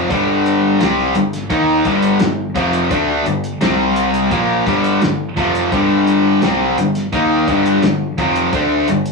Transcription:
0.09 G1 G2 D3 G3, kick, closed hi-hat
0.46 closed hi-hat
0.80 C2 C3 G3 C4, snare, closed hi-hat
1.15 G1 G2 D3, closed hi-hat
1.33 snare, closed hi-hat
1.50 D#2 D#3 A#3 D#4, kick, closed hi-hat
1.85 G1 G2 D3 G3, kick, closed hi-hat
2.02 closed hi-hat
2.19 G1 G2 D3, snare, closed hi-hat
2.55 F1 F2 C3 F3, kick, closed hi-hat
2.73 closed hi-hat
2.90 D2 D3 A3 D4, kick, closed hi-hat
3.26 G1 G2 D3, closed hi-hat
3.44 closed hi-hat
3.61 C2 C3 G3 C4, snare, closed hi-hat
3.96 closed hi-hat
4.14 closed hi-hat
4.31 A#1 A#2 F3 A#3, kick, closed hi-hat
4.66 G1 G2 D3 G3, kick, closed hi-hat
4.84 closed hi-hat
5.01 G1 G2 D3, snare, closed hi-hat
5.37 F1 F2 C3 F3, kick, closed hi-hat
5.55 closed hi-hat
5.72 G1 G2 D3 G3, kick, closed hi-hat
6.07 closed hi-hat
6.42 C2 C3 G3 C4, snare, closed hi-hat
6.77 G1 G2 D3, closed hi-hat
6.95 snare, closed hi-hat
7.13 D#2 D#3 A#3 D#4, kick, closed hi-hat
7.48 G1 G2 D3 G3, kick, closed hi-hat
7.66 closed hi-hat
7.83 G1 G2 D3, snare, closed hi-hat
8.18 F1 F2 C3 F3, kick, closed hi-hat
8.36 closed hi-hat
8.53 D2 D3 A3 D4, kick, closed hi-hat
8.88 G1 G2 D3, closed hi-hat
9.06 closed hi-hat

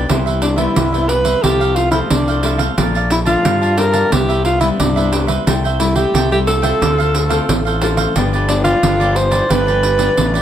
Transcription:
0.08 C2 C3 G3 B3 E4 G4 B4 C5 E5, pandeiro
0.26 B4 C5 E5, pandeiro
0.41 D4, muted cavaquinho stroke, pandeiro
0.56 G3 B3 E4 B4 C5 E5, pandeiro
0.75 C2 G2 G4 B4 C5 E5, pandeiro
0.93 G3 B3 E4 B4 C5 E5, pandeiro
1.08 B4, muted cavaquinho stroke, pandeiro
1.24 B4 C5 E5, pandeiro
1.43 C2 C3 F3 A3 E4 G4 A4 C5 F5, pandeiro
1.60 A4 C5 F5, pandeiro
1.75 F4, pandeiro
1.91 F3 A3 E4 A4 C5 F5, pandeiro
2.10 C2 C3 D4, pandeiro
2.27 A4 C5 F5, pandeiro
2.42 F3 A3 E4 A4 C5 F5, pandeiro
2.58 A4 C5 F5, pandeiro
2.77 A#1 A#2 F3 A3 D4 A#4 D5 F5 A5, pandeiro
2.95 D5 F5 A5, pandeiro
3.10 E4, muted cavaquinho stroke, pandeiro
3.25 F3 A3 D4 F4 D5 F5 A5, pandeiro
3.44 F2 G2 A#4 D5 F5 A5, pandeiro
3.62 D5 F5 A5, pandeiro
3.77 F3 A3 D4 A#4, muted cavaquinho stroke, pandeiro
3.93 D5 F5 A5, pandeiro
4.11 C2 C3 G3 B3 E4 G4 B4 C5 E5, pandeiro
4.29 B4 C5 E5, pandeiro
4.45 F4, pandeiro
4.60 G3 B3 E4 B4 C5 E5, pandeiro
4.79 C2 G2 D4, pandeiro
4.96 G3 B3 E4 B4 C5 E5, pandeiro
5.12 G4 B4 C5 E5, pandeiro
5.27 B4 C5 E5, pandeiro
5.46 C2 C3 G3 A3 E4 A4 C5 E5 G5, pandeiro
5.64 C5 E5 G5, pandeiro
5.79 G3 A3 E4, muted cavaquinho stroke, pandeiro
5.95 G4 C5 E5 G5, pandeiro
6.14 C2 C3 A4 C5 E5 G5, pandeiro
6.31 G3 A3 E4 G4 C5 E5 G5, pandeiro
6.46 A4, muted cavaquinho stroke, pandeiro
6.62 C4 F4 A4 C5 E5 G5, pandeiro
6.80 D2 D3 D4 A4 C5 F5, pandeiro
6.98 A4 C5 F5, pandeiro
7.14 pandeiro
7.29 C4 F4 A4 C5 F5, pandeiro
7.48 A1 A2, pandeiro
7.65 A4 C5 F5, pandeiro
7.81 C4 D4 F4 A4 C5 F5, pandeiro
7.97 A4 C5 F5, pandeiro
8.15 G1 G2 F3 B3 D4 F4 G4 B4 D5, pandeiro
8.33 G4 B4 D5, pandeiro
8.48 F3 B3 D4, muted cavaquinho stroke, pandeiro
8.64 F4 G4 B4 D5, pandeiro
8.83 G1 D3 F3 B3 D4 F4 G4 B4 D5, pandeiro
9.00 F3 B3 D4 G4 B4 D5, pandeiro
9.15 C5, muted cavaquinho stroke, pandeiro
9.31 G4 B4 D5, pandeiro
9.49 G1 G2 F3 B3 D4 F4 G4 B4 D5, pandeiro
9.67 G4 B4 D5, pandeiro
9.83 pandeiro
9.98 F3 B3 D4 G4 B4 D5, pandeiro
10.17 A1 D3 F3 B3 D4, pandeiro
10.34 G4 B4 D5, pandeiro

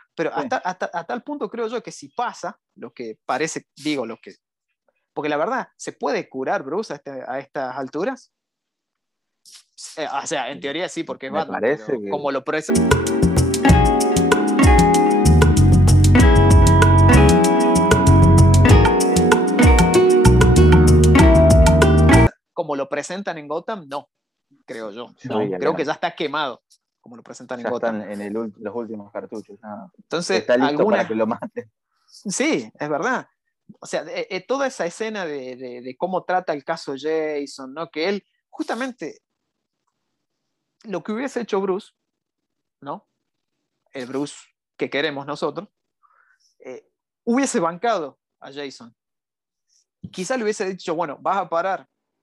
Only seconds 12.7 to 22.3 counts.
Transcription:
Already playing: A#3 C#4 E4 G4 A#4
12.75 high conga, shaker
12.91 cross-stick, closed hi-hat, low conga, shaker
13.07 closed hi-hat, shaker
13.22 high conga, shaker
13.36 G#3 B3 D#4, low conga, shaker
13.54 closed hi-hat, shaker
13.65 C#4 D#4
13.69 B1 G#4, kick, closed hi-hat, high conga, shaker
13.85 shaker
14.01 shaker
14.16 closed hi-hat, high conga, shaker
14.32 cross-stick, closed hi-hat, shaker
14.48 shaker
14.59 C#4 D#4, kick
14.63 F#4 G#4, shaker
14.78 closed hi-hat, high conga, shaker
14.94 closed hi-hat, shaker
15.11 shaker
15.25 D#2, high conga, shaker
15.41 cross-stick, closed hi-hat, low conga, shaker
15.57 F#1, closed hi-hat, shaker
15.72 high conga, shaker
15.87 low conga, shaker
16.04 closed hi-hat, shaker
16.15 B3 C#4
16.19 F#3 B3 C#4 E4 G#4, kick, closed hi-hat, high conga, shaker
16.35 F#1, shaker
16.51 kick, shaker
16.66 closed hi-hat, high conga, shaker
16.82 cross-stick, closed hi-hat, shaker
16.98 shaker
17.09 C#2 B3 C#4
17.13 E4 G#4, shaker
17.29 closed hi-hat, high conga, shaker
17.44 closed hi-hat, shaker
17.60 shaker
17.75 high conga, shaker
17.91 cross-stick, closed hi-hat, low conga, shaker
18.07 F#1, closed hi-hat, shaker
18.22 high conga, shaker
18.38 low conga, shaker
18.54 closed hi-hat, shaker
18.65 B3 D#4, high conga
18.69 G#1 G#3 D#4 F#4 G#4 A#4, kick, closed hi-hat, shaker
18.85 low woodblock, shaker
19.01 shaker
19.16 closed hi-hat, high conga, shaker
19.32 cross-stick, closed hi-hat, low woodblock, shaker
19.48 shaker
19.59 B3 D#4, shaker
19.63 F#4 A#4, kick
19.79 closed hi-hat, high conga, low woodblock, shaker
19.94 F#4, closed hi-hat, shaker
20.10 shaker
20.25 B1, high conga, low woodblock, shaker
20.41 cross-stick, closed hi-hat, low conga, shaker
20.56 D#2 F#4, closed hi-hat, shaker
20.72 high conga, low woodblock, shaker
20.88 low conga, shaker
21.04 closed hi-hat, shaker
21.15 A#3 C#4 E4, closed hi-hat, high conga, low woodblock, shaker
21.19 C#4 E4 G4 A#4 G5, kick
21.35 D#2, shaker
21.51 kick, shaker
21.66 closed hi-hat, high conga, low woodblock, shaker
21.82 G4, cross-stick, closed hi-hat, shaker
21.98 shaker
22.09 A#1 C#4 E4
22.13 G4 A#4, low woodblock, shaker

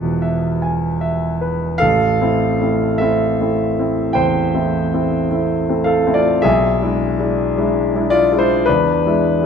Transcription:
Already playing: E2 B2 E3 B4 E5 G#5
0.22 E5
0.62 G#5
1.01 E5
1.41 B4
1.78 A1 A4 F5
2.21 A3 C4 E4
2.60 A3 C4 E4
2.98 A3 C4 E4 A4 E5
3.41 A3 C4 E4
3.79 A3 C4 E4
4.13 E2 C5 G5
4.54 A3 C4 E4
4.94 A3 C4 E4
5.31 A3 C4 E4
5.69 A3 C4 E4
5.84 A4 F5
6.07 A3 C4 E4
6.14 F4 D5
6.42 B1 G#4 E5
6.82 G#3 D4 E4
7.19 G#3 D4 E4
7.58 G#3 D4 E4
7.95 G#3 D4 E4
8.10 F4 D5
8.32 G#3 D4 E4
8.39 E4 C5
8.66 E2 D4 B4
9.06 G#3 D4 E4
9.42 G#3

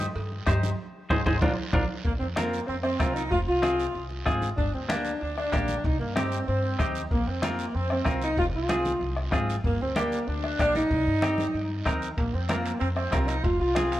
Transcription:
0.00 high conga, short guiro
0.15 G2, cowbell, long guiro
0.32 high conga
0.46 G2 D#4 G4 C5, bombo low, bombo rim, cowbell, high conga, low timbale, short guiro
0.63 high conga, short guiro
1.10 G#1 D#4 G#4 C5, bombo low, high conga, high timbale, long guiro
1.26 G#1 D#4 G#4 C5, bombo low, high conga, high timbale, long guiro
1.42 A#1 D4 F4 A#4, bombo low, high conga, high timbale, long guiro
1.73 A#1 D4 F4 A#4, bombo low, high conga, high timbale, long guiro
2.05 A#1 A#3, bombo low, long guiro
2.20 F2 C4, high conga
2.36 A#3 C4 F4 A#4, bombo rim, high conga, short guiro
2.53 short guiro
2.67 F2 C4, long guiro
2.83 C4, bombo rim, high conga
3.00 C2 C4 F4 A#4, bombo low, bombo rim, high conga, short guiro
3.15 D#4, short guiro
3.31 F1 F4, bombo low, long guiro
3.47 C2 F4, high conga
3.62 C4 F4 G#4, bombo rim, high conga, short guiro
3.80 short guiro
3.95 C2, long guiro
4.10 high conga
4.26 G#1 C4 F4 G#4, bombo low, bombo rim, high conga, short guiro
4.42 high conga, short guiro
4.57 G1 D4, bombo low, long guiro
4.74 D2 C4, high conga
4.89 A#3 D4 G4, bombo rim, high conga, short guiro
5.05 short guiro
5.21 D2 D4, long guiro
5.37 D4, bombo rim, high conga
5.53 A#1 A#3 D4 G4, bombo low, bombo rim, high conga, short guiro
5.68 high conga, short guiro
5.84 C2 D#4, bombo low, long guiro
6.00 G2 A#3, high conga
6.16 C4 D#4 G4, bombo rim, high conga, short guiro
6.32 short guiro
6.48 G2 C4, long guiro
6.64 high conga
6.79 D#2 C4 D#4 G4, bombo low, bombo rim, high conga, short guiro
6.95 short guiro
7.11 A#1 A#3, bombo low, long guiro
7.27 F2 C4, high conga
7.42 A#3 C4 F4 A#4, bombo rim, high conga, short guiro
7.59 short guiro
7.75 F2 C4, long guiro
7.90 C4, bombo rim, high conga
8.05 C2 C4 F4 A#4, bombo low, bombo rim, high conga, short guiro
8.22 D#4, short guiro
8.37 F1 F4, bombo low, long guiro
8.54 C2 F4, high conga
8.69 C4 F4 G#4, bombo rim, high conga, short guiro
8.85 high conga, short guiro
9.01 C2, long guiro
9.16 bombo rim, high conga
9.32 G#1 C4 F4 G#4, bombo low, bombo rim, high conga, short guiro
9.49 short guiro
9.64 G1 A#3, bombo low, long guiro
9.80 D2 C4, high conga
9.96 A#3 D4 G4, bombo rim, high conga, short guiro
10.12 short guiro
10.28 D2 D4, long guiro
10.44 bombo rim, high conga
10.59 A#1 A#3 D4 G4, bombo low, bombo rim, high conga, short guiro
10.75 D#4, high conga, short guiro
10.91 C2, bombo low, long guiro
11.07 G2, high conga
11.22 C4 D#4 G4, bombo rim, high conga, short guiro
11.38 high conga, short guiro
11.54 G2, long guiro
11.70 high conga
11.86 D#2 C4 D#4 A#4, bombo low, bombo rim, high conga, short guiro
12.02 short guiro
12.18 A#1 A#3, bombo low, high timbale, long guiro
12.34 F2 C4, high conga
12.49 A#3 C4 F4 A#4, bombo rim, high conga, high timbale, short guiro
12.65 high timbale, short guiro
12.80 F2 C4, high timbale, long guiro
12.96 C4, bombo rim, high conga
13.12 C2 C4 F4 A#4, bombo low, bombo rim, high conga, high timbale, low timbale, short guiro
13.27 D#4, high timbale, short guiro
13.44 F1 F4, bombo low, high timbale, long guiro
13.60 C2 F4, high conga
13.75 C4 F4 G#4, bombo rim, high conga, high timbale, short guiro
13.92 high timbale, short guiro

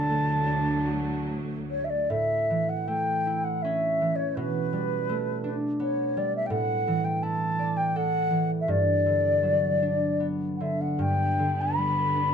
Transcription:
Already playing: D2 A2 D3 F#3 D4 A5
0.09 A3
0.47 D4
0.87 F#4
1.69 C#5
1.84 E5
1.89 D5
2.09 A2 E5
2.50 E3
2.69 F#5
2.87 A3 G5
3.27 E4
3.44 F#5
3.62 C#4 E5
4.01 E3
4.15 C#5
4.35 B2 B4
4.73 G3
5.09 A3
5.44 D4
5.80 B3 C#5
6.17 G3 D5
6.36 E5
6.46 G5
6.50 A2 F#5
6.88 E3
7.04 G5
7.22 E4 A5
7.59 D5
7.76 G5
7.96 A4 F#5
8.31 E3
8.61 E5
8.68 G2 D5
9.06 D3
9.43 F#3
9.82 D4
10.20 B3
10.56 F#5
10.60 D3 E5
10.81 F#5
10.99 G2 D3 B3 G5
11.39 D3
11.61 B5
11.78 G3
12.16 D4

